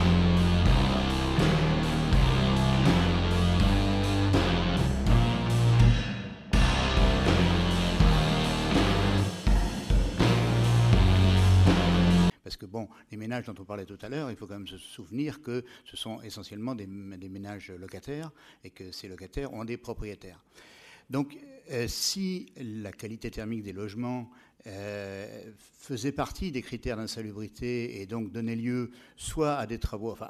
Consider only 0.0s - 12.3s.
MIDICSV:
0, 0, Header, 1, 4, 480
1, 0, Start_track
1, 0, Key_signature, -3, "minor"
1, 0, Tempo, 734394
1, 425, Time_signature, 4, 2, 24, 8
1, 8038, End_track
2, 0, Start_track
2, 0, Title_t, "Distorted electric guitar"
2, 0, Program_c, 0, 30
2, 0, Note_on_c, 0, 41, 102
2, 418, Note_off_c, 0, 41, 0
2, 421, Note_on_c, 0, 36, 103
2, 898, Note_off_c, 0, 36, 0
2, 903, Note_on_c, 0, 39, 107
2, 1379, Note_off_c, 0, 39, 0
2, 1392, Note_on_c, 0, 36, 111
2, 1864, Note_off_c, 0, 36, 0
2, 1873, Note_on_c, 0, 41, 108
2, 2345, Note_off_c, 0, 41, 0
2, 2360, Note_on_c, 0, 43, 102
2, 2828, Note_off_c, 0, 43, 0
2, 2840, Note_on_c, 0, 41, 109
2, 3111, Note_off_c, 0, 41, 0
2, 3118, Note_on_c, 0, 36, 71
2, 3271, Note_off_c, 0, 36, 0
2, 3317, Note_on_c, 0, 46, 110
2, 3786, Note_off_c, 0, 46, 0
2, 4272, Note_on_c, 0, 36, 99
2, 4743, Note_off_c, 0, 36, 0
2, 4746, Note_on_c, 0, 41, 105
2, 5220, Note_off_c, 0, 41, 0
2, 5224, Note_on_c, 0, 39, 109
2, 5698, Note_off_c, 0, 39, 0
2, 5702, Note_on_c, 0, 43, 114
2, 5980, Note_off_c, 0, 43, 0
2, 6662, Note_on_c, 0, 46, 103
2, 7135, Note_off_c, 0, 46, 0
2, 7142, Note_on_c, 0, 42, 111
2, 7614, Note_off_c, 0, 42, 0
2, 7617, Note_on_c, 0, 41, 114
2, 8038, Note_off_c, 0, 41, 0
2, 8038, End_track
3, 0, Start_track
3, 0, Title_t, "Fingered electric bass"
3, 0, Program_c, 1, 33
3, 0, Note_on_c, 1, 29, 90
3, 403, Note_off_c, 1, 29, 0
3, 431, Note_on_c, 1, 24, 86
3, 883, Note_off_c, 1, 24, 0
3, 915, Note_on_c, 1, 27, 103
3, 1365, Note_off_c, 1, 27, 0
3, 1393, Note_on_c, 1, 24, 96
3, 1845, Note_off_c, 1, 24, 0
3, 1875, Note_on_c, 1, 29, 91
3, 2326, Note_off_c, 1, 29, 0
3, 2354, Note_on_c, 1, 31, 86
3, 2805, Note_off_c, 1, 31, 0
3, 2840, Note_on_c, 1, 29, 86
3, 3100, Note_off_c, 1, 29, 0
3, 3121, Note_on_c, 1, 24, 77
3, 3298, Note_off_c, 1, 24, 0
3, 3314, Note_on_c, 1, 34, 99
3, 3765, Note_off_c, 1, 34, 0
3, 4274, Note_on_c, 1, 24, 83
3, 4724, Note_off_c, 1, 24, 0
3, 4753, Note_on_c, 1, 29, 97
3, 5203, Note_off_c, 1, 29, 0
3, 5233, Note_on_c, 1, 27, 99
3, 5682, Note_off_c, 1, 27, 0
3, 5708, Note_on_c, 1, 31, 81
3, 5972, Note_off_c, 1, 31, 0
3, 6666, Note_on_c, 1, 34, 93
3, 7117, Note_off_c, 1, 34, 0
3, 7145, Note_on_c, 1, 30, 98
3, 7596, Note_off_c, 1, 30, 0
3, 7616, Note_on_c, 1, 29, 89
3, 8038, Note_off_c, 1, 29, 0
3, 8038, End_track
4, 0, Start_track
4, 0, Title_t, "Drums"
4, 240, Note_on_c, 9, 46, 55
4, 306, Note_off_c, 9, 46, 0
4, 429, Note_on_c, 9, 36, 109
4, 432, Note_on_c, 9, 46, 71
4, 495, Note_off_c, 9, 36, 0
4, 498, Note_off_c, 9, 46, 0
4, 719, Note_on_c, 9, 46, 59
4, 784, Note_off_c, 9, 46, 0
4, 910, Note_on_c, 9, 46, 69
4, 916, Note_on_c, 9, 38, 113
4, 975, Note_off_c, 9, 46, 0
4, 981, Note_off_c, 9, 38, 0
4, 1197, Note_on_c, 9, 46, 58
4, 1262, Note_off_c, 9, 46, 0
4, 1390, Note_on_c, 9, 36, 112
4, 1392, Note_on_c, 9, 46, 81
4, 1456, Note_off_c, 9, 36, 0
4, 1457, Note_off_c, 9, 46, 0
4, 1676, Note_on_c, 9, 46, 59
4, 1742, Note_off_c, 9, 46, 0
4, 1780, Note_on_c, 9, 38, 32
4, 1845, Note_off_c, 9, 38, 0
4, 1866, Note_on_c, 9, 46, 84
4, 1872, Note_on_c, 9, 38, 112
4, 1931, Note_off_c, 9, 46, 0
4, 1937, Note_off_c, 9, 38, 0
4, 2162, Note_on_c, 9, 46, 65
4, 2228, Note_off_c, 9, 46, 0
4, 2352, Note_on_c, 9, 46, 83
4, 2353, Note_on_c, 9, 36, 102
4, 2417, Note_off_c, 9, 46, 0
4, 2418, Note_off_c, 9, 36, 0
4, 2638, Note_on_c, 9, 46, 57
4, 2703, Note_off_c, 9, 46, 0
4, 2832, Note_on_c, 9, 46, 81
4, 2837, Note_on_c, 9, 38, 114
4, 2897, Note_off_c, 9, 46, 0
4, 2903, Note_off_c, 9, 38, 0
4, 3117, Note_on_c, 9, 46, 61
4, 3182, Note_off_c, 9, 46, 0
4, 3311, Note_on_c, 9, 46, 81
4, 3312, Note_on_c, 9, 36, 110
4, 3376, Note_off_c, 9, 46, 0
4, 3377, Note_off_c, 9, 36, 0
4, 3593, Note_on_c, 9, 46, 63
4, 3659, Note_off_c, 9, 46, 0
4, 3701, Note_on_c, 9, 38, 32
4, 3766, Note_off_c, 9, 38, 0
4, 3786, Note_on_c, 9, 49, 93
4, 3791, Note_on_c, 9, 36, 110
4, 3851, Note_off_c, 9, 49, 0
4, 3857, Note_off_c, 9, 36, 0
4, 4267, Note_on_c, 9, 49, 127
4, 4271, Note_on_c, 9, 36, 115
4, 4333, Note_off_c, 9, 49, 0
4, 4336, Note_off_c, 9, 36, 0
4, 4552, Note_on_c, 9, 46, 56
4, 4556, Note_on_c, 9, 36, 93
4, 4618, Note_off_c, 9, 46, 0
4, 4622, Note_off_c, 9, 36, 0
4, 4742, Note_on_c, 9, 46, 81
4, 4747, Note_on_c, 9, 38, 113
4, 4807, Note_off_c, 9, 46, 0
4, 4813, Note_off_c, 9, 38, 0
4, 5036, Note_on_c, 9, 46, 64
4, 5102, Note_off_c, 9, 46, 0
4, 5231, Note_on_c, 9, 36, 120
4, 5232, Note_on_c, 9, 46, 80
4, 5296, Note_off_c, 9, 36, 0
4, 5297, Note_off_c, 9, 46, 0
4, 5517, Note_on_c, 9, 46, 59
4, 5582, Note_off_c, 9, 46, 0
4, 5715, Note_on_c, 9, 46, 86
4, 5721, Note_on_c, 9, 38, 115
4, 5781, Note_off_c, 9, 46, 0
4, 5787, Note_off_c, 9, 38, 0
4, 5998, Note_on_c, 9, 46, 65
4, 6064, Note_off_c, 9, 46, 0
4, 6188, Note_on_c, 9, 36, 116
4, 6192, Note_on_c, 9, 46, 94
4, 6253, Note_off_c, 9, 36, 0
4, 6258, Note_off_c, 9, 46, 0
4, 6472, Note_on_c, 9, 36, 88
4, 6472, Note_on_c, 9, 46, 63
4, 6537, Note_off_c, 9, 36, 0
4, 6538, Note_off_c, 9, 46, 0
4, 6663, Note_on_c, 9, 46, 92
4, 6669, Note_on_c, 9, 38, 113
4, 6728, Note_off_c, 9, 46, 0
4, 6734, Note_off_c, 9, 38, 0
4, 6952, Note_on_c, 9, 46, 62
4, 7017, Note_off_c, 9, 46, 0
4, 7144, Note_on_c, 9, 36, 127
4, 7144, Note_on_c, 9, 46, 89
4, 7209, Note_off_c, 9, 36, 0
4, 7210, Note_off_c, 9, 46, 0
4, 7430, Note_on_c, 9, 46, 61
4, 7495, Note_off_c, 9, 46, 0
4, 7624, Note_on_c, 9, 46, 84
4, 7630, Note_on_c, 9, 38, 123
4, 7690, Note_off_c, 9, 46, 0
4, 7696, Note_off_c, 9, 38, 0
4, 7911, Note_on_c, 9, 46, 62
4, 7976, Note_off_c, 9, 46, 0
4, 8038, End_track
0, 0, End_of_file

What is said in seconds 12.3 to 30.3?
Parce que, bon, les ménages dont on parlait tout à l'heure, il faut quand même se souvenir que ce sont essentiellement des, des ménages locataires et que ces locataires ont des propriétaires. Donc, euh, si la qualité thermique des logements euh, faisait partie des critères d'insalubrité et donc donnait lieu soit à des travaux, enfin